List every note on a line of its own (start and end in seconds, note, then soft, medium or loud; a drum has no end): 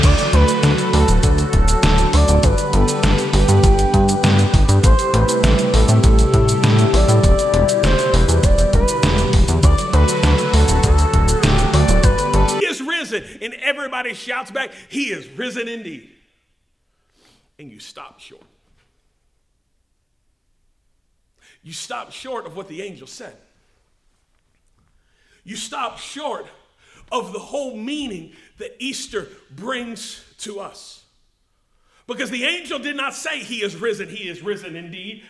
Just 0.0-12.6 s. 0.03 0.14 D2 loud
0.03 4.80 D3 medium
0.03 2.41 F#3 medium
0.03 2.41 A3 medium
0.03 2.41 F#4 medium
0.03 2.41 A4 medium
0.03 0.32 D5 loud
0.03 kick loud
0.03 closed hi-hat loud
0.03 crash loud
0.03 cabasa soft
0.18 closed hi-hat soft
0.18 cabasa soft
0.33 0.44 D2 loud
0.33 0.90 B4 loud
0.33 closed hi-hat medium
0.48 closed hi-hat soft
0.48 cabasa medium
0.63 0.74 D2 loud
0.63 snare loud
0.63 closed hi-hat medium
0.63 cabasa soft
0.78 closed hi-hat soft
0.78 cabasa soft
0.93 1.04 D2 loud
0.93 1.07 A4 medium
0.93 open hi-hat medium
1.08 1.19 D1 medium
1.08 closed hi-hat soft
1.08 cabasa medium
1.23 1.45 D2 loud
1.23 2.15 A4 loud
1.23 kick loud
1.23 closed hi-hat loud
1.23 cabasa soft
1.38 closed hi-hat soft
1.38 cabasa soft
1.53 1.75 D1 medium
1.53 kick medium
1.53 closed hi-hat medium
1.68 closed hi-hat soft
1.68 cabasa medium
1.83 2.05 D1 medium
1.83 snare loud
1.83 closed hi-hat medium
1.83 cabasa soft
1.98 closed hi-hat soft
1.98 cabasa soft
2.13 2.24 D2 medium
2.13 2.46 D5 loud
2.13 open hi-hat medium
2.28 2.39 D1 medium
2.28 closed hi-hat soft
2.28 cabasa medium
2.43 2.54 G1 loud
2.43 9.60 G3 medium
2.43 4.81 B3 medium
2.43 9.60 G4 medium
2.43 4.81 B4 medium
2.43 2.76 B4 loud
2.43 kick loud
2.43 closed hi-hat loud
2.43 cabasa soft
2.58 closed hi-hat soft
2.58 cabasa soft
2.73 2.84 G1 loud
2.73 3.34 A4 loud
2.73 closed hi-hat medium
2.88 closed hi-hat soft
2.88 cabasa medium
3.03 3.14 G1 medium
3.03 snare loud
3.03 closed hi-hat medium
3.03 cabasa soft
3.18 closed hi-hat soft
3.18 cabasa soft
3.33 3.44 G1 loud
3.33 4.50 G4 medium
3.33 open hi-hat medium
3.49 3.59 G2 medium
3.49 closed hi-hat soft
3.49 cabasa medium
3.64 3.85 G1 loud
3.64 kick loud
3.64 closed hi-hat loud
3.64 cabasa soft
3.79 closed hi-hat soft
3.79 cabasa soft
3.94 4.15 G2 medium
3.94 kick medium
3.94 closed hi-hat medium
4.09 closed hi-hat soft
4.09 cabasa medium
4.24 4.45 G2 medium
4.24 snare loud
4.24 closed hi-hat loud
4.24 cabasa soft
4.39 closed hi-hat soft
4.39 cabasa soft
4.54 4.64 G1 medium
4.54 kick loud
4.54 open hi-hat medium
4.69 4.79 G2 medium
4.69 closed hi-hat soft
4.69 cabasa medium
4.84 4.94 A1 loud
4.84 7.21 C3 medium
4.84 7.21 A3 medium
4.84 9.60 E4 medium
4.84 5.15 C5 loud
4.84 kick loud
4.84 closed hi-hat loud
4.84 cabasa soft
4.99 closed hi-hat soft
4.99 cabasa soft
5.14 5.24 A1 loud
5.14 5.76 B4 loud
5.14 closed hi-hat medium
5.29 closed hi-hat soft
5.29 cabasa medium
5.44 5.54 A1 medium
5.44 snare loud
5.44 closed hi-hat medium
5.44 cabasa soft
5.59 closed hi-hat soft
5.59 cabasa soft
5.74 5.84 A1 loud
5.74 6.04 A4 medium
5.74 open hi-hat medium
5.89 5.99 A2 medium
5.89 closed hi-hat soft
5.89 cabasa medium
6.04 6.25 A1 loud
6.04 6.95 A4 loud
6.04 kick loud
6.04 closed hi-hat loud
6.04 cabasa soft
6.19 closed hi-hat soft
6.19 cabasa soft
6.34 6.55 A2 medium
6.34 kick medium
6.34 closed hi-hat medium
6.49 closed hi-hat soft
6.49 cabasa medium
6.64 6.85 A2 medium
6.64 snare loud
6.64 closed hi-hat loud
6.64 cabasa soft
6.79 closed hi-hat soft
6.79 cabasa soft
6.94 7.04 A1 medium
6.94 7.83 D5 loud
6.94 open hi-hat medium
7.08 7.19 A2 medium
7.08 closed hi-hat soft
7.08 cabasa medium
7.24 7.34 E1 loud
7.24 9.61 B2 medium
7.24 12.60 D3 medium
7.24 kick loud
7.24 closed hi-hat medium
7.24 cabasa medium
7.39 closed hi-hat soft
7.39 cabasa soft
7.53 7.64 E1 medium
7.53 closed hi-hat medium
7.69 closed hi-hat soft
7.69 cabasa medium
7.83 7.94 E1 medium
7.83 8.15 C5 loud
7.83 snare loud
7.83 closed hi-hat medium
7.83 cabasa medium
7.99 closed hi-hat soft
7.99 cabasa soft
8.13 8.24 E1 loud
8.13 8.46 B4 loud
8.13 open hi-hat medium
8.28 8.39 E2 medium
8.28 closed hi-hat soft
8.28 cabasa medium
8.43 8.65 E1 medium
8.43 8.73 D5 loud
8.43 kick loud
8.43 closed hi-hat medium
8.43 cabasa medium
8.59 closed hi-hat soft
8.59 cabasa soft
8.73 8.84 E1 medium
8.73 9.30 B4 medium
8.73 kick medium
8.73 closed hi-hat medium
8.88 closed hi-hat soft
8.88 cabasa medium
9.03 9.25 E1 loud
9.03 snare loud
9.03 closed hi-hat medium
9.03 cabasa medium
9.18 closed hi-hat soft
9.18 cabasa soft
9.33 9.44 E1 medium
9.33 kick loud
9.33 open hi-hat medium
9.48 9.59 E2 medium
9.48 closed hi-hat soft
9.48 cabasa medium
9.63 9.74 D2 loud
9.63 12.01 F#3 medium
9.63 12.01 A3 medium
9.63 12.01 F#4 medium
9.63 12.01 A4 medium
9.63 9.91 D5 loud
9.63 kick loud
9.63 closed hi-hat medium
9.63 cabasa medium
9.78 closed hi-hat soft
9.78 cabasa soft
9.93 10.04 D2 loud
9.93 10.55 B4 loud
9.93 closed hi-hat medium
10.09 closed hi-hat soft
10.09 cabasa medium
10.23 10.34 D2 medium
10.23 snare loud
10.23 closed hi-hat medium
10.23 cabasa medium
10.38 closed hi-hat soft
10.38 cabasa soft
10.53 10.64 D2 loud
10.53 10.83 A4 loud
10.53 open hi-hat medium
10.68 10.79 D1 medium
10.68 closed hi-hat soft
10.68 cabasa medium
10.83 11.05 D2 loud
10.83 11.45 A4 loud
10.83 kick loud
10.83 closed hi-hat medium
10.83 cabasa medium
10.99 closed hi-hat soft
10.99 cabasa soft
11.14 11.35 D1 medium
11.14 kick medium
11.14 closed hi-hat medium
11.29 closed hi-hat soft
11.29 cabasa medium
11.44 11.65 D1 medium
11.44 11.70 G4 loud
11.44 snare loud
11.44 closed hi-hat medium
11.44 cabasa medium
11.59 closed hi-hat soft
11.59 cabasa soft
11.73 11.84 D2 medium
11.73 12.04 D5 loud
11.73 open hi-hat medium
11.89 11.99 D1 medium
11.89 closed hi-hat soft
11.89 cabasa medium
12.03 12.14 G1 loud
12.03 12.60 G3 medium
12.03 12.60 B3 medium
12.03 12.60 G4 medium
12.03 12.35 B4 loud
12.03 12.60 B4 medium
12.03 kick loud
12.03 closed hi-hat medium
12.03 cabasa medium
12.18 closed hi-hat soft
12.18 cabasa soft
12.33 12.44 G1 loud
12.33 12.60 A4 loud
12.33 closed hi-hat medium
12.49 closed hi-hat soft
12.49 cabasa medium